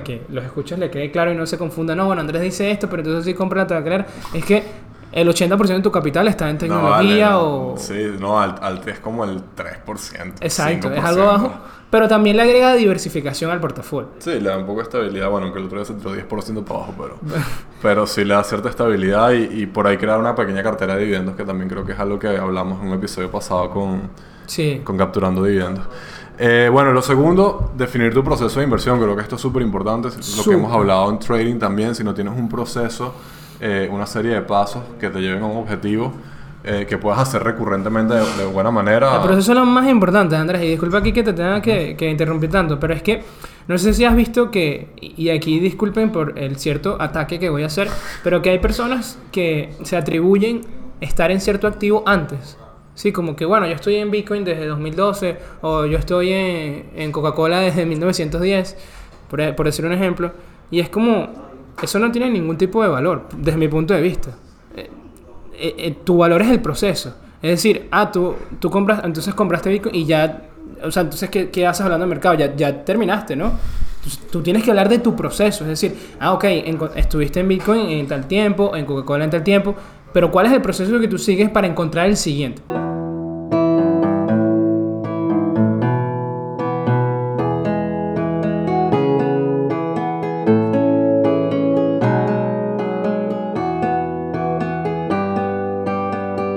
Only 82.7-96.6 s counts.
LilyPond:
\new Staff \with { instrumentName = "Steel-string acoustic guitar" } { \time 3/4 \key e \major \tempo 4 = 117 << { r4. e'4.~ | e'4. e'4. | r4. b4. | gis'8 gis4 gis'8 gis8 fis'8 |
gis'8 b4 gis'8 b8 gis'8 | a'8 cis'4 gis'8 cis'8 gis'8 | <fis gis dis' gis'>8 gis4 gis'8 gis8 gis'8 | fis'8 b4 fis'8 b8 gis'8 |
g'8 b4 g'8 b8 g'8 | } \\ { <e, e>4. e8 fis,8 g,8 | a,4. e8 gis,8 a,8 | b,4. e8 b,4 | e,4. e4. |
cis4. e4. | a,4. e4. | b,4. fis4. | e,4. e4. |
g,4. g4. | } >> }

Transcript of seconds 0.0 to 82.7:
que los escuchas le quede claro y no se confunda, no, bueno, Andrés dice esto, pero entonces sí compra la tabaquera, es que el 80% de tu capital está en no, tecnología vale, o... Sí, no, alt, alt es como el 3%. Exacto, es 5%. algo bajo, pero también le agrega diversificación al portafolio. Sí, le da un poco de estabilidad. Bueno, aunque el otro día se tiró 10% para abajo, pero, pero sí le da cierta estabilidad y, y por ahí crear una pequeña cartera de dividendos, que también creo que es algo que hablamos en un episodio pasado con, Sí. con capturando dividendos. Eh, bueno, lo segundo, definir tu proceso de inversión. Creo que esto es súper importante. Lo que hemos hablado en trading también. Si no tienes un proceso, eh, una serie de pasos que te lleven a un objetivo eh, que puedas hacer recurrentemente de, de buena manera. El proceso es lo más importante, Andrés, y disculpa aquí que te tenga que, que interrumpir tanto, pero es que no sé si has visto que, y aquí disculpen por el cierto ataque que voy a hacer, pero que hay personas que se atribuyen estar en cierto activo antes. Sí, como que bueno, yo estoy en Bitcoin desde 2012 o yo estoy en, en Coca-Cola desde 1910, por, por decir un ejemplo, y es como, eso no tiene ningún tipo de valor, desde mi punto de vista eh, eh, tu valor es el proceso. Es decir, ah, tú, tú compras, entonces compraste Bitcoin y ya, o sea, entonces, ¿qué, qué haces hablando de mercado? Ya, ya terminaste, ¿no? Tú tienes que hablar de tu proceso. Es decir, ah, ok, enco- estuviste en Bitcoin en tal tiempo, en Coca-Cola en tal tiempo, pero ¿cuál es el proceso que tú sigues para encontrar el siguiente?